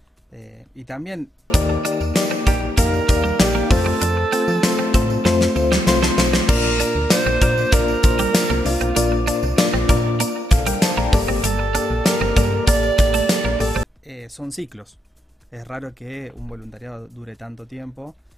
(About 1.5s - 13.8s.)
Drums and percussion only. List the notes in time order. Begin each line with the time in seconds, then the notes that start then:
1.54 kick, closed hi-hat, tambourine
1.85 closed hi-hat, tambourine
2.01 tambourine
2.16 snare, closed hi-hat, tambourine
2.47 kick, closed hi-hat, tambourine
2.77 kick, closed hi-hat, tambourine
2.94 tambourine
3.09 kick, closed hi-hat, tambourine
3.25 tambourine
3.40 snare, closed hi-hat, tambourine
3.71 kick, open hi-hat, tambourine
4.01 closed hi-hat, tambourine
4.32 closed hi-hat, tambourine
4.48 tambourine
4.63 snare, closed hi-hat, tambourine
4.94 kick, closed hi-hat, tambourine
5.10 tambourine
5.25 snare, tambourine
5.41 snare, tambourine
5.56 tambourine
5.72 snare
5.87 snare, tambourine
6.03 snare
6.18 snare, tambourine
6.33 snare
6.49 kick, crash, tambourine
6.80 closed hi-hat, tambourine
7.10 snare, closed hi-hat, tambourine
7.41 kick, closed hi-hat, tambourine
7.58 tambourine
7.72 kick, closed hi-hat, tambourine
7.88 tambourine
8.03 kick, closed hi-hat, tambourine
8.19 closed hi-hat, tambourine
8.35 snare, closed hi-hat, tambourine
8.66 open hi-hat, tambourine
8.81 closed hi-hat
8.96 closed hi-hat, tambourine
9.27 closed hi-hat, tambourine
9.43 tambourine
9.58 snare, closed hi-hat, tambourine
9.89 kick, closed hi-hat, tambourine
10.20 closed hi-hat, tambourine
10.51 kick, closed hi-hat, tambourine
10.66 closed hi-hat
10.82 snare, closed hi-hat, tambourine
11.13 kick, open hi-hat, tambourine
11.44 closed hi-hat, tambourine
11.75 closed hi-hat, tambourine
12.06 snare, closed hi-hat, tambourine
12.37 kick, closed hi-hat, tambourine
12.67 kick, closed hi-hat, tambourine
12.83 tambourine
12.98 kick, closed hi-hat, tambourine
13.14 closed hi-hat
13.29 snare, closed hi-hat, tambourine
13.60 open hi-hat, tambourine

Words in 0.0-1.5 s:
Eh, y también